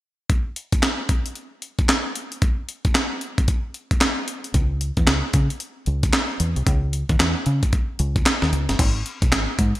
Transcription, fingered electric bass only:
4.54 C#2
4.97 E2
5.08 C#2
5.34 C#3
5.87 C#2
6.40 E2
6.56 C2
6.67 C#2
7.10 D#2
7.20 E2
7.46 C#3
8.00 C#2
8.42 D#2
8.53 C#2
8.69 G1
8.79 G#1
9.22 B1
9.32 G#1
9.59 G#2

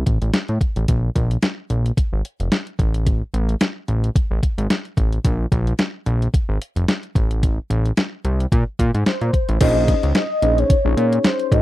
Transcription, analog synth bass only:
0.06 A1
0.22 A1
0.49 A2
0.76 A1
0.88 A#1
1.15 A#1
1.70 A#1
2.13 G#1
2.40 F1
2.79 A1
3.34 A1
3.88 A1
4.31 A1
4.58 G#1
4.97 A1
5.25 A#1
5.52 A#1
6.06 A#1
6.49 G#1
6.76 F1
7.15 A1
7.70 A1
8.25 C2
8.52 A#2
8.79 A#2
8.94 G#2
9.21 A#2
9.49 A1
9.61 A#1
10.03 C#2
10.42 A#1
10.85 A#1
10.97 A#2
11.52 A1

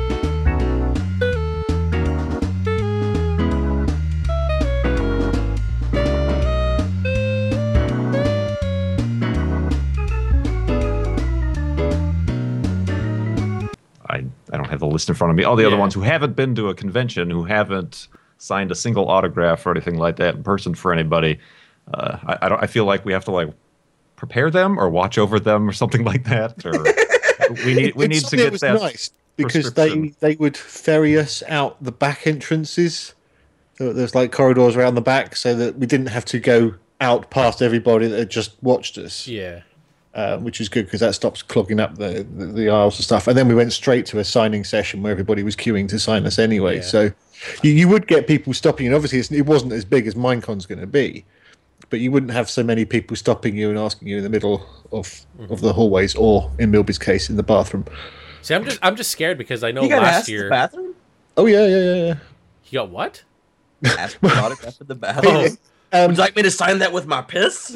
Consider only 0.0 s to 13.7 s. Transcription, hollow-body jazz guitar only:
0.10 A3 D#4 F#4
0.61 A3 D#4 F#4
1.93 D#3 A#3 C#4 F#4
3.39 G#3 B3 E4
4.84 E3 A#3 C#4
5.33 E3 A#3 C#4
6.29 F#3 A3 D#4
7.75 F#3 A3 D#4
8.25 F#3 A3 D#4
9.22 F#3 A3 D#4
10.68 E3 B3 D4 G#4
11.77 E3 B3 D4 G#4
12.28 F#3 A3 D#4
12.88 F#3 A3 D#4

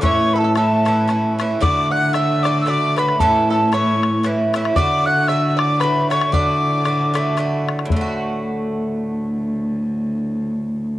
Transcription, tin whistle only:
0.03 C#6
0.33 B5
0.38 A5
0.56 A5
1.62 D6
1.92 F#6
2.13 E6
2.43 D6
2.61 E6
2.67 D6 E6
2.98 B5
3.20 A5
3.52 A5
3.74 C#6
4.76 D6
5.06 F#6
5.28 E6
5.58 D6
5.81 B5
6.11 C#6
6.33 D6

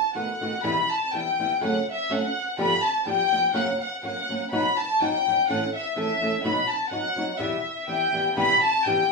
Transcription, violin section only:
Already playing: A5
0.16 F#5
0.64 B5
0.93 A5
1.14 G5
1.64 F#5
1.92 E5
2.11 F#5
2.61 B5
2.85 A5
3.08 G5
3.57 F#5
3.81 F#5
4.06 F#5
4.53 B5
4.79 A5
5.01 G5
5.50 F#5
5.77 E5
5.98 E5
6.47 B5
6.69 A5
6.90 F#5
7.40 E5
7.88 G5
8.39 B5
8.65 A5
8.86 G5

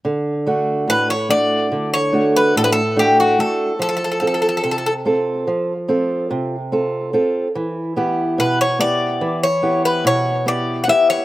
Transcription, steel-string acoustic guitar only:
0.05 D3
0.47 A3 D4 F#4
0.88 A2
1.29 A3 D4 F#4
1.72 D3
2.12 A3 D4 F#4
2.56 A2
2.96 A3 D4 F#4
3.38 A3 D4 F#4
3.79 F3
4.21 C4 F4 A4
4.64 C3
5.05 C4 F4 A4
5.47 F3
5.88 C4 F4 A4
6.31 C3
6.72 C4 F4 A4
7.13 C4 F4 A4
7.55 E3
7.97 B3 E4 G4
8.38 B2
8.79 B3 E4 G4
9.21 E3
9.62 B3 E4 G4
10.05 B2
10.46 B3 E4 G4
10.87 B3 E4 G4

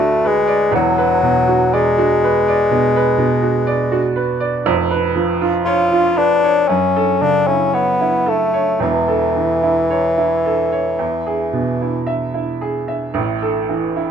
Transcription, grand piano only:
Already playing: D2 D3 B4 D5
0.00 F#4
0.24 B4
0.48 D5
0.71 E1 E2
0.98 B4
1.23 B2
1.48 F#4
1.73 D5
1.98 F#4
2.24 B4
2.48 D5
2.71 B2
2.96 B4
3.18 B2
3.43 F#4
3.67 D5
3.92 F#4
4.16 B4
4.40 D5
4.65 F1 F2
4.91 B4
5.16 F3
5.41 F4
5.66 C#5
5.92 F4
6.18 B4
6.44 C#5
6.69 F#2
6.96 A4
7.21 C#3
7.48 E4
7.74 C#5
8.01 E4
8.26 A4
8.54 C#5
8.79 E1 E2
9.08 A4
9.36 E3
9.63 E4
9.90 C#5
10.18 E4
10.46 A4
10.72 C#5
10.99 E2
11.26 G#4
11.53 B2
11.81 E4
12.07 E5
12.34 E4
12.61 G#4
12.88 E5
13.14 A1 A2
13.42 A4
13.69 E3
13.96 E4

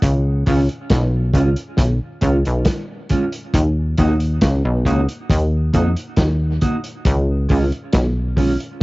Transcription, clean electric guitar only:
0.46 G#3 C#4 F4
1.34 G#3 C#4 F4
2.21 G#3 C#4 F4
3.10 G#3 C#4 F4
3.99 A#3 D#4 F#4
4.86 A#3 D#4 F#4
5.73 A#3 D#4 F#4
6.61 A#3 D#4 F#4
7.49 G#3 C#4 F4
8.36 G#3 C#4 F4

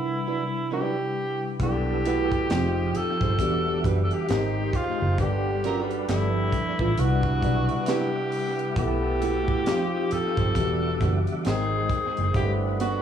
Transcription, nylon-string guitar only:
0.27 F#3 D4 E4 B4
0.71 F#3 D4 E4 B4
2.06 A3 E4 F#4 B4
3.23 G#3 D#4 G4 C5
3.85 G3 D4 F#4 B4
5.64 F#3 C#4 F4 A#4
5.81 G3 D4 F#4 B4
6.80 A3 D4 F4 B4
7.42 F#3 D4 E4 B4
7.88 F#3 D4 E4 B4
9.22 A3 E4 F#4 B4
10.38 G#3 D#4 G4 C5
11.01 G3 D4 F#4 B4
12.80 B3 D4 F#4 B4

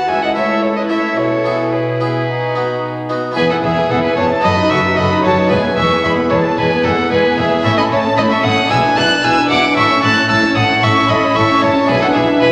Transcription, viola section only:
0.08 E4
2.27 D#4
3.36 B3
3.50 E4
3.63 B3
3.77 E4
3.90 B3
4.03 E4
4.16 B3
4.30 E4
4.44 F#4
4.57 D#4
4.71 F#4
4.85 D#4
4.98 F#4
5.11 D#4
5.24 F#4
5.37 D#4
5.51 G#3
5.64 B3
5.78 G#3
5.92 B3
6.05 G#3
6.18 B3
6.31 G#3
6.44 B3
6.57 G#3
6.71 B3
6.84 G#3
6.98 B3
7.11 G#3
7.24 B3
7.38 G#3
7.51 B3
7.64 A3
7.77 C#4
7.91 A3
8.04 C#4
8.17 A3
8.31 C#4
8.44 A3
8.58 C#4
8.70 E4
8.83 D4
8.96 E4
9.09 D4
9.23 E4
9.36 D4
9.50 E4
9.64 D4
9.77 E4
9.91 C#4
10.04 E4
10.17 C#4
10.30 E4
10.43 C#4
10.55 E4
10.68 C#4
10.82 E4
10.95 C#4
11.08 E4
11.22 C#4
11.35 E4
11.48 C#4
11.62 E4
11.75 C#4
11.88 E4
12.02 D4
12.15 E4
12.28 D4
12.41 E4

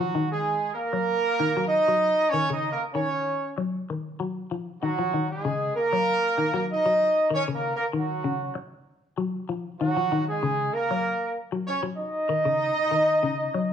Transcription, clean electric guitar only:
0.00 F3
0.15 D#3
0.93 F#3
1.40 D#3
1.57 F#3
1.88 F#3
2.33 D#3
2.50 C#3
2.95 D#3
3.58 F#3
3.90 D#3
4.20 F#3
4.51 F3
4.83 D#3
4.99 F3
5.14 D#3
5.45 C#3
5.93 F#3
6.38 D#3
6.54 F#3
6.86 F#3
7.30 D#3
7.48 C#3
7.93 D#3
8.24 C#3
8.55 muted clean electric guitar stroke
9.18 F#3
9.49 F3
9.81 D#3
9.97 F3
10.12 D#3
10.43 C#3
10.91 F#3
11.52 F#3
11.83 F#3
12.29 D#3
12.45 C#3
12.91 D#3
13.23 C#3
13.54 F#3

